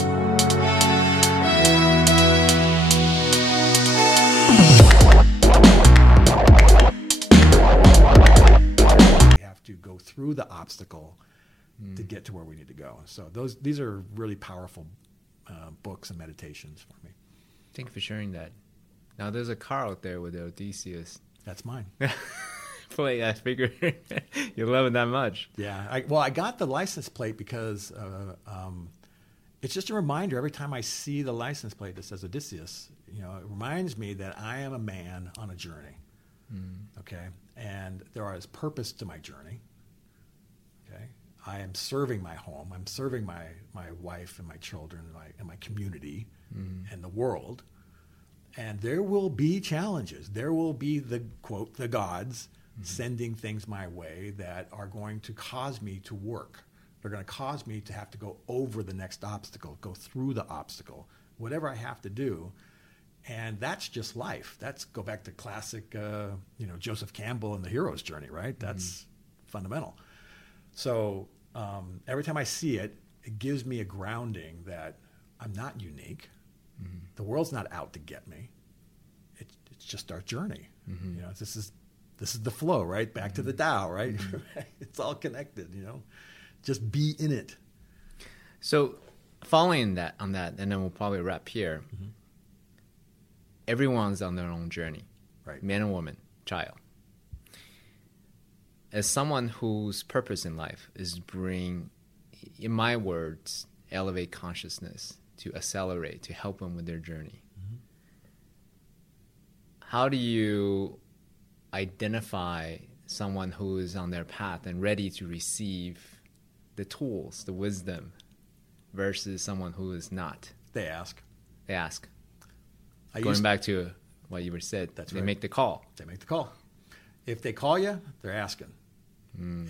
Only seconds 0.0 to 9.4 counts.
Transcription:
0.00 1.42 F#2 medium
0.00 1.42 C#3 medium
0.00 1.42 A3 medium
0.00 3.08 F#4 medium
0.00 riser medium
0.39 closed hi-hat medium
0.50 closed hi-hat soft
0.60 1.36 A3 medium
0.60 1.36 A4 medium
0.81 closed hi-hat medium
1.23 closed hi-hat medium
1.44 3.10 E2 medium
1.44 3.10 E3 medium
1.44 3.10 B3 medium
1.44 1.99 E4 medium
1.44 1.99 E5 loud
1.65 closed hi-hat medium
2.07 2.62 E4 medium
2.07 2.62 E5 loud
2.07 closed hi-hat medium
2.18 closed hi-hat soft
2.49 closed hi-hat medium
2.91 closed hi-hat medium
3.12 4.78 B2 medium
3.12 4.78 B3 medium
3.12 4.78 D#4 medium
3.12 4.78 F#4 medium
3.33 closed hi-hat medium
3.75 closed hi-hat medium
3.86 closed hi-hat soft
3.96 4.38 A4 medium
3.96 4.38 A5 loud
3.96 reverse cymbal medium
4.17 closed hi-hat medium
4.49 high tom medium
4.59 mid tom medium
4.70 mid tom medium
4.80 5.20 G#1 loud
4.80 9.36 G#3 medium
4.80 9.36 B3 medium
4.80 9.36 D#4 medium
4.80 kick loud
4.80 crash loud
4.91 finger snap medium
5.01 kick loud
5.01 closed hi-hat medium
5.12 finger snap medium
5.42 5.83 G#1 loud
5.42 closed hi-hat medium
5.54 closed hi-hat soft
5.64 snare loud
5.85 6.25 B1 loud
5.85 closed hi-hat medium
5.96 finger snap medium
6.17 kick medium
6.26 6.46 G#1 loud
6.26 closed hi-hat medium
6.47 6.88 G#1 loud
6.47 kick loud
6.59 finger snap medium
6.68 closed hi-hat medium
6.80 finger snap soft
7.10 closed hi-hat medium
7.22 closed hi-hat soft
7.31 7.51 D#2 loud
7.31 snare loud
7.43 finger snap medium
7.52 8.14 F#1 loud
7.52 closed hi-hat medium
7.84 kick loud
7.84 snare soft
7.94 closed hi-hat medium
8.15 8.56 G#1 loud
8.15 kick loud
8.26 finger snap medium
8.36 kick loud
8.36 closed hi-hat medium
8.47 finger snap medium
8.78 9.19 G#1 loud
8.78 closed hi-hat medium
8.89 closed hi-hat soft
8.99 snare loud
9.20 9.36 B1 loud
9.20 closed hi-hat medium
9.31 finger snap medium

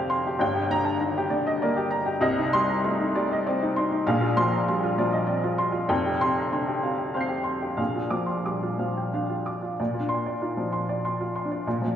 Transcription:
0.00 0.36 F1 medium
0.00 0.36 F2 medium
0.00 0.43 C3 medium
0.00 0.43 D3 medium
0.00 0.29 C4 medium
0.00 0.27 G4 medium
0.00 0.43 F5 medium
0.00 0.41 G5 medium
0.00 0.42 A#5 medium
0.00 0.10 C6 medium
0.10 0.34 C6 medium
0.27 0.41 G4 medium
0.39 2.18 G1 medium
0.39 2.19 G2 medium
0.39 0.65 G5 medium
0.55 0.79 G4 medium
0.70 1.19 D3 medium
0.70 0.95 A#5 medium
0.85 1.00 A5 medium
1.00 1.31 D#3 soft
1.00 1.25 A#5 medium
1.17 1.41 G4 medium
1.30 1.79 D3 medium
1.30 1.55 D5 medium
1.47 1.62 D#5 medium
1.62 2.11 A#3 medium
1.62 1.86 D5 medium
1.77 2.01 G4 medium
1.91 2.16 A#5 medium
2.06 2.22 G4 medium
2.21 4.00 C2 medium
2.21 4.01 C3 medium
2.21 2.46 D#5 medium
2.38 2.62 D#4 medium
2.53 3.02 G3 medium
2.53 2.77 C6 loud
2.69 2.84 A#5 medium
2.84 3.14 A3 medium
2.84 3.08 C6 medium
3.00 3.24 D#4 medium
3.15 3.64 G3 medium
3.15 3.39 D5 medium
3.32 3.46 D#5 medium
3.47 3.95 C4 medium
3.47 3.70 D5 medium
3.62 3.76 D#4 medium
3.76 3.90 D#4 medium
3.76 4.00 C6 medium
3.92 4.06 D#4 medium
4.06 5.86 A#1 medium
4.06 5.87 A#2 medium
4.06 4.30 F5 medium
4.21 4.45 F4 medium
4.37 4.85 F3 medium
4.37 4.61 C6 medium
4.52 4.67 A#5 medium
4.68 4.98 G3 medium
4.68 4.92 C6 medium
4.84 5.07 F4 medium
4.98 5.47 F3 medium
4.98 5.22 D5 medium
5.13 5.28 D#5 medium
5.27 5.77 C4 medium
5.27 5.52 D5 medium
5.44 5.68 F4 medium
5.58 5.83 C6 medium
5.72 5.89 F4 medium
5.88 7.74 F1 medium
5.88 7.74 F2 medium
5.88 6.14 G5 medium
6.06 6.30 G4 medium
6.21 6.71 C3 medium
6.21 6.46 C6 medium
6.37 6.52 A#5 soft
6.52 6.83 D3 soft
6.52 6.77 C6 medium
6.68 6.92 G4 medium
6.83 7.33 C3 soft
6.83 7.08 F5 medium
6.98 7.14 G5 soft
7.14 7.66 C4 soft
7.14 7.39 F5 medium
7.14 7.42 C6 soft
7.14 7.76 G6 soft
7.21 7.78 C7 soft
7.28 7.55 G4 medium
7.44 7.71 C6 medium
7.62 7.78 G4 soft
7.77 9.74 A#1 medium
7.77 9.74 A#2 medium
7.77 8.05 F5 medium
7.95 8.22 F4 soft
8.10 8.65 F3 soft
8.10 8.38 D6 medium
8.26 8.44 C6 soft
8.45 8.79 G3 soft
8.45 8.73 D6 soft
8.63 8.90 F4 soft
8.78 9.32 F3 soft
8.78 9.06 F5 soft
8.97 9.13 G5 soft
9.13 9.66 D4 soft
9.13 9.40 F5 soft
9.30 9.56 F4 soft
9.46 9.72 D6 soft
9.62 9.79 F4 soft
9.80 11.62 A#2 medium
9.80 10.05 D5 medium
9.94 10.20 F4 soft
10.00 10.34 D4 soft
10.09 10.35 C6 medium
10.26 10.51 D5 soft
10.41 10.62 D#4 soft
10.41 10.67 F4 soft
10.57 10.82 F3 soft
10.73 10.98 C6 soft
10.89 11.14 D5 soft
11.05 11.29 C6 medium
11.21 11.45 F4 soft
11.36 11.60 C6 soft
11.45 11.77 D4 soft
11.52 11.75 D5 soft
11.67 11.96 A#2 medium
11.67 11.91 F4 soft
11.82 11.85 F3 soft
11.87 11.96 F3 soft

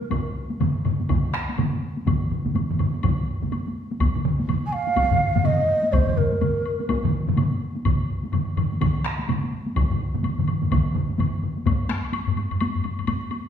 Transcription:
0.01 taiko high medium
0.11 taiko medium
0.11 taiko low-mid medium
0.11 taiko mid medium
0.11 taiko high medium
0.11 high woodblock soft
0.50 taiko high medium
0.60 taiko low-mid medium
0.60 taiko mid medium
0.60 taiko high medium
0.60 high woodblock soft
0.85 taiko low-mid medium
0.85 taiko mid medium
0.85 high woodblock soft
1.00 taiko high medium
1.09 taiko medium
1.09 taiko low-mid medium
1.09 taiko mid medium
1.09 taiko high medium
1.09 high woodblock soft
1.34 taiko rim medium
1.49 taiko high soft
1.58 taiko low-mid medium
1.58 taiko mid medium
1.58 taiko high medium
1.58 high woodblock soft
1.73 taiko high soft
1.97 taiko high soft
2.06 taiko medium
2.06 taiko low-mid medium
2.06 taiko mid medium
2.06 taiko high medium
2.06 high woodblock soft
2.31 taiko low-mid medium
2.31 taiko mid medium
2.45 taiko low-mid medium
2.45 taiko mid medium
2.45 taiko high medium
2.55 taiko low-mid medium
2.55 taiko mid medium
2.55 taiko high medium
2.55 high woodblock soft
2.70 taiko low-mid medium
2.70 taiko mid medium
2.79 taiko low-mid medium
2.79 taiko mid medium
2.79 high woodblock soft
2.94 taiko high soft
3.03 taiko medium
3.03 taiko low-mid medium
3.03 taiko mid medium
3.03 taiko high medium
3.03 high woodblock soft
3.42 taiko low-mid medium
3.42 taiko mid medium
3.42 taiko high medium
3.52 taiko high medium
3.52 high woodblock soft
3.67 taiko high medium
3.91 taiko high medium
4.00 taiko medium
4.00 taiko low-mid medium
4.00 taiko mid medium
4.00 taiko high medium
4.00 high woodblock medium
4.15 taiko low-mid medium
4.15 taiko mid medium
4.25 taiko low-mid medium
4.25 taiko mid medium
4.39 taiko high medium
4.48 taiko low-mid medium
4.48 taiko mid medium
4.48 taiko high medium
4.48 high woodblock soft
4.66 4.74 G#5 medium
4.72 5.47 F5 medium
4.72 high woodblock soft
4.87 taiko high medium
4.96 taiko medium
4.96 taiko high medium
4.96 high woodblock soft
5.11 taiko low-mid medium
5.11 taiko mid medium
5.35 taiko low-mid medium
5.35 taiko mid medium
5.35 taiko high medium
5.44 5.94 D#5 medium
5.44 taiko low-mid medium
5.44 taiko mid medium
5.44 taiko high medium
5.44 high woodblock soft
5.59 taiko high medium
5.83 taiko high medium
5.92 6.19 C5 medium
5.92 taiko loud
5.92 taiko low-mid medium
5.92 taiko mid medium
5.92 taiko high medium
5.92 high woodblock soft
6.07 taiko low-mid medium
6.07 taiko mid medium
6.17 6.89 A#4 medium
6.17 taiko low-mid medium
6.17 taiko mid medium
6.32 taiko high medium
6.41 taiko low-mid medium
6.41 taiko mid medium
6.41 taiko high medium
6.41 high woodblock soft
6.66 high woodblock soft
6.80 taiko high medium
6.89 taiko medium
6.89 taiko high medium
6.89 high woodblock soft
7.04 taiko low-mid medium
7.04 taiko mid medium
7.27 taiko low-mid medium
7.27 taiko mid medium
7.27 taiko high soft
7.37 taiko low-mid medium
7.37 taiko mid medium
7.37 taiko high medium
7.37 high woodblock soft
7.51 taiko high soft
7.75 taiko high soft
7.85 taiko medium
7.85 taiko low-mid medium
7.85 taiko mid medium
7.85 taiko high medium
7.85 high woodblock medium
8.23 taiko high soft
8.33 taiko low-mid medium
8.33 taiko mid medium
8.33 taiko high medium
8.33 high woodblock soft
8.57 taiko low-mid medium
8.57 taiko mid medium
8.57 high woodblock soft
8.72 taiko high soft
8.81 taiko medium
8.81 taiko low-mid medium
8.81 taiko mid medium
8.81 taiko high medium
8.81 high woodblock medium
9.05 taiko rim medium
9.06 taiko rim medium
9.19 taiko high soft
9.28 taiko low-mid medium
9.28 taiko mid medium
9.28 taiko high medium
9.28 high woodblock soft
9.43 taiko high soft
9.66 taiko high soft
9.76 taiko medium
9.76 taiko low-mid medium
9.76 taiko mid medium
9.76 taiko high medium
9.76 high woodblock medium
9.90 taiko low-mid medium
9.90 taiko mid medium
10.14 taiko low-mid medium
10.14 taiko mid medium
10.14 taiko high soft
10.23 taiko low-mid medium
10.23 taiko mid medium
10.23 taiko high medium
10.23 high woodblock soft
10.38 taiko low-mid medium
10.38 taiko mid medium
10.48 taiko low-mid medium
10.48 taiko mid medium
10.48 high woodblock soft
10.62 taiko low-mid medium
10.62 taiko mid medium
10.62 taiko high soft
10.71 taiko medium
10.71 taiko low-mid medium
10.71 taiko mid medium
10.71 taiko high medium
10.71 high woodblock medium
10.95 taiko low-mid medium
10.95 taiko mid medium
11.10 taiko high soft
11.18 taiko low-mid medium
11.18 taiko mid medium
11.18 taiko high medium
11.18 high woodblock soft
11.43 taiko low-mid medium
11.43 taiko mid medium
11.57 taiko high soft
11.66 taiko loud
11.66 taiko low-mid loud
11.66 taiko high medium
11.66 high woodblock soft
11.80 taiko high soft
11.89 taiko rim medium
11.89 taiko high medium
11.89 high woodblock soft
12.04 taiko high soft
12.04 high woodblock soft
12.13 taiko high medium
12.13 high woodblock medium
12.27 taiko low-mid loud
12.27 taiko high soft
12.37 taiko high medium
12.37 high woodblock soft
12.51 taiko low-mid medium
12.51 taiko high soft
12.51 high woodblock soft
12.61 taiko low-mid medium
12.61 taiko high medium
12.61 high woodblock medium
12.75 taiko low-mid medium
12.75 taiko high soft
12.84 taiko low-mid medium
12.84 taiko high medium
12.84 high woodblock soft
12.99 taiko low-mid medium
12.99 taiko high soft
12.99 high woodblock soft
13.07 taiko low-mid loud
13.07 taiko high medium
13.07 high woodblock medium
13.31 taiko high medium
13.31 high woodblock soft

